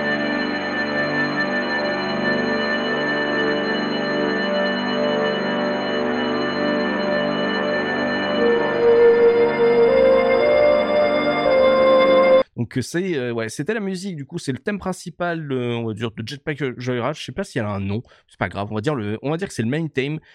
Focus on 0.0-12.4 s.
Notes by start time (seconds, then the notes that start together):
Already playing: G1 D2 D5
8.31 A#4 F5
9.88 C5
10.40 D5
11.45 C5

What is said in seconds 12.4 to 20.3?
Donc euh, c'est euh, ouais, c'était la musique du coup, c'est le thème principal euh, on va dire de Jetpack Joyride, je sais pas s'il y a un nom, c'est pas grave, on va dire le on va dire que c'est le main theme